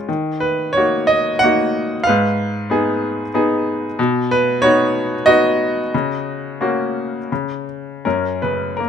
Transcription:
grand piano
Already playing: C#3
0.09 D#3
0.40 B4
0.73 A#3 C#5
0.77 D#4 F#4
1.07 D#5
1.39 A#3 F#5
1.44 D#4 F#4
2.04 B4 F5
2.09 G#2
2.70 B3 D#4 G#4
3.34 B3 D#4 G#4
3.99 B2
4.31 B4
4.62 B3 D#4 F#4 C#5
5.26 B3 D#4 F#4 D#5
5.94 C#3
6.61 A#3 C#4 F#4
7.32 C#3
8.05 F#2 C#4 A#4
8.42 C#3 B4
8.77 A#3 A#4

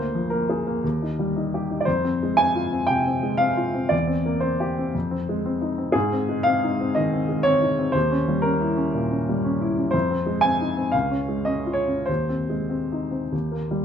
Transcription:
grand piano
Already playing: D2 A#3 C5
0.15 F3
0.30 A#3 A#4
0.49 G#4
0.67 A#3
0.84 D#2
1.02 D#4
1.19 G3
1.36 D#4
1.54 G4
1.70 D#4
1.80 D5
1.85 F2 C5
2.04 C4
2.23 G#3
2.37 C4 G#5
2.55 F4
2.72 C4
2.87 C3 G5
3.06 C4
3.23 G#3
3.38 C4 F5
3.57 F4
3.74 C4
3.89 E2 D5
4.07 C4
4.25 A#3
4.40 C4 C5
4.60 G4
4.78 C4
4.95 F2
5.11 C4
5.29 G#3
5.46 C4
5.61 D#4
5.78 C4
5.92 G#2 G#4
6.12 C4
6.29 G#3
6.43 C4 F5
6.63 D#4
6.80 C4
6.95 D#3 D#5
7.13 C4
7.29 G#3
7.43 C4 C#5
7.62 D#4
7.79 C4
7.92 D#2 C5
8.12 C#4
8.28 G3
8.42 C#4 A#4
8.61 E4
8.77 C#4
8.94 A#2
9.12 C#4
9.29 G3
9.44 C#4
9.61 E4
9.78 C#4
9.91 F2 C5
10.11 C4
10.26 G#3
10.41 C4 G#5
10.61 D#4
10.77 C4
10.92 C#2 F5
11.11 C#4
11.28 G#3
11.45 C#4 D#5
11.66 F4
11.73 C#5
11.88 C#4
12.06 D#2 C5
12.29 C4
12.50 G#3
12.70 C4
12.92 D#4
13.11 C4
13.32 D#2
13.52 A#3
13.71 G3

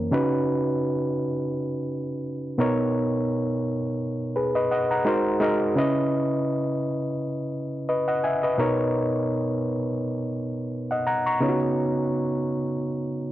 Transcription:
reed electric piano
Already playing: F#2 E3 A#3 C#4 A#4
0.11 C#3 C#4 D#4 F#4 B4
2.58 B2 B3 D#4 A#4 C#5
4.36 G#4 B4
4.55 B4 D#5
4.71 D#5 F#5
4.91 F#5 A#5
5.05 G#3 D#4 F#4 A#4 C5
5.40 G#3 D#4 F#4 A#4 D#5
5.75 C#3 C#4 E4 B4 D#5
7.89 B4 D#5
8.08 D#5 F#5
8.24 E5 G#5
8.43 B4 D#5
8.58 B2 B3 D#4 A#4 C#5
10.91 D#5 F#5
11.07 F#5 A#5
11.26 A#5 C#6
11.40 C#3 B3 D#4 F4 C#5
11.49 F#4

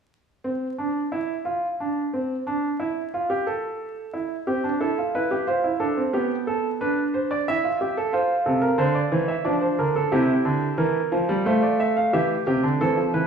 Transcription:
grand piano
0.44 C4
0.78 D4
1.12 E4
1.45 F4
1.80 D4
2.13 C4
2.46 D4
2.79 E4
3.13 F4
3.29 G4
3.46 A4
4.14 E4
4.47 C4 G4
4.64 D4
4.80 E4 A4
4.98 F4
5.15 E4 B4
5.31 G4
5.47 F4 C5
5.64 E4
5.80 D4 A4
5.97 C4
6.13 B3 G4
6.47 A4
6.81 D4 B4
7.14 C5
7.31 D5
7.48 E4 E5
7.64 F4
7.81 G4
7.97 A4
8.13 F4 C5
8.46 C3 A4
8.62 A#4
8.78 D3 C5
8.95 D5
9.12 E3 C5
9.28 E5
9.45 F3 D4 D5
9.61 C5
9.79 D3 A#4
9.96 A4
10.12 C3 E4 G4
10.45 D3
10.78 E3 A#4
11.12 F3
11.29 G3
11.46 A3 F4 C5
11.62 D5
11.80 E5
11.97 F5
12.13 E3 G4 E5
12.47 C3 G4
12.63 D3
12.81 E3 C4 A4
12.97 F3
13.14 E3 B4

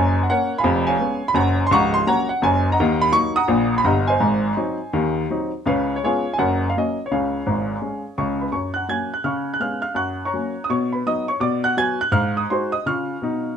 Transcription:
upright piano
Already playing: F#1 F#2 C#5 G#5
0.23 F#5
0.30 A#3 C#4 A#4 C#5 F#5
0.58 F5 G#5 B5
0.64 F1 F2
0.87 C#5 F5 G#5
0.99 G#3 B3 C#4
1.28 B5
1.34 F#1 F#2 C#5 F#5 A#5
1.67 C6
1.71 C#1 C#2 F#5 A#5 C#6
1.94 C6
2.07 F#3 A#3 C#4 C#5 F#5 A#5
2.29 F#5
2.42 F#1 F#2 C#5 G#5
2.72 D#5 F#5 A#5
2.80 D#2 D#3
3.02 B5
3.12 F#3 A#3 D#4 C#6
3.36 F#5 A#5 D#6
3.48 A#1 A#2
3.78 B5
3.84 G1 G2 D#5 F#5 A#5
4.07 C5 D#5 G#5
4.20 G#1 G#2
4.57 F#3 C4 D#4
4.93 D#2 D#3
5.30 F#3 C4 D#4
5.66 C#2 C#3 B4 C#5 F5
5.96 C#5
6.04 G#3 B3 C#4 F4 G#4 C#5
6.33 G#5
6.38 F#1 F#2 A#4 C#5 F#5
6.70 F5
6.77 F#3 A#3 C#4 D#5
7.06 C#5
7.11 C#2 C#3 G#4 C#5 F5
7.47 G#1 G#2
7.82 G#3 C#4
8.18 C#2 C#3 C#5 C#6
8.41 B4 B5
8.52 F#2 C#5 C#6
8.74 F#5 F#6
8.88 F#3 A#3 C#4 G#5 G#6
9.14 F#6
9.24 C#3 F5 C#6 F6
9.54 F#6
9.60 G#3 B3 C#4 F5 F6
9.82 F5 F6
9.95 F#2 F#5 C#6 F#6
10.25 C#5 A#5 C#6
10.34 F#3 A#3 C#4
10.64 D#6
10.69 B2 C#5 C#6
10.93 B4 B5
11.06 F#3 B3 D#4 D#5 D#6
11.28 C#5 C#6
11.40 B2 D5 D6
11.64 F#5 F#6
11.77 F#3 B3 F#4 G#5 G#6
12.01 F#6
12.12 G#2 F5 F6
12.37 D#6
12.50 G#3 D#4 F#4 C5 C6
12.72 D#5 D#6
12.86 C#3 F4 F5 C#6 F6
13.22 B2 D#4

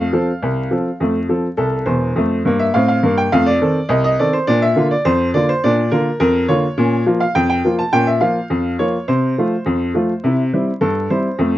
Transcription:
upright piano
Already playing: F5
0.13 F3 C4 A4
0.42 C2
0.71 F3 C4 A4
1.00 F2 A3
1.29 F3 C4 A4
1.57 C2 A4
1.86 E1 E2 C5
2.16 F2 A3
2.45 G2 A#3
2.59 E5
2.74 A2 C4 F5
2.88 F5
3.03 G2 A#3
3.18 G5
3.32 F2 A3 F5
3.46 D5
3.61 D#3 C4 A4
3.89 C2 D#5
4.04 D#5
4.19 D#3 C4 A4 D5
4.33 C5
4.47 A#2 D4 D5
4.62 E5
4.76 D3 A#3 F4
4.91 D5
5.05 F2 C5
5.34 D3 A#3 F4 D5
5.49 C5
5.64 A#2 D4 D5
5.91 D3 A#3 F4 A#4
6.20 F2 A#4
6.48 D3 A#3 F4 C#5
6.78 A#2 C#4
7.06 F3 A#3 F4
7.20 F5
7.35 F2 G5
7.50 G5
7.65 F3 A#3 F4
7.79 A5
7.93 A#2 C#4 G5
8.07 E5
8.21 F3 A#3 F4 F5
8.50 F2
8.79 F3 A#3 F4 C#5
9.08 C3 C5
9.38 F3 A3 F4
9.66 F2
9.94 F3 A3 F4
10.24 C3 E4
10.54 G3 C4 E4
10.81 G2 A4
11.10 G3 C4 E4 C5
11.39 F2 A3

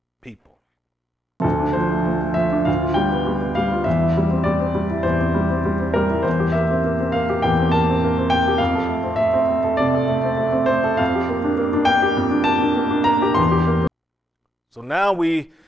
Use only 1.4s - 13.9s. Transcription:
grand piano
1.42 D2 A4
1.60 D4
1.73 F3 C5
1.91 A3
2.06 F3
2.21 A3
2.34 F3 E5
2.52 D4
2.65 D2 F5
2.83 F4
2.94 G3 G5
3.12 B3
3.27 G3
3.42 B3
3.55 G3 F5
3.72 F4
3.84 E2 E5
4.02 E4
4.17 G3
4.31 C4
4.44 G3 D5
4.60 C4
4.75 G3
4.91 E4
5.03 E2 C5
5.21 C4
5.35 G3
5.50 C4
5.65 G3
5.80 C4
5.94 G3 A#4
6.10 E4
6.23 E2 C5
6.40 G4
6.52 A#3 E5
6.71 C4
6.85 A#3
7.00 C4
7.12 A#3 F5
7.29 G4
7.42 E2 G5
7.59 C4
7.71 A#3 A5
7.90 C4
8.04 A#3
8.18 C4
8.30 A#3 G5
8.48 G4
8.58 F2 F5
8.75 A4
8.89 A3
9.04 C4
9.16 A3 E5
9.33 C4
9.48 A3
9.64 A4
9.77 C3 D5
9.95 A4
10.08 A3
10.23 C4
10.37 A3
10.52 C4
10.66 A3 C5
10.84 A4
10.97 F2 F5
11.15 G4
11.29 A#3
11.44 D4
11.58 A#3
11.73 D4
11.85 A#3 G5
12.02 G4
12.17 F2
12.31 D4
12.44 A#3 A5
12.61 D4
12.76 A#3
12.91 D4
13.04 A#3 A#5
13.22 G4
13.34 E2 C6
13.51 G4
13.67 A#3
13.83 C4

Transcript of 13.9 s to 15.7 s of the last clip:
So now we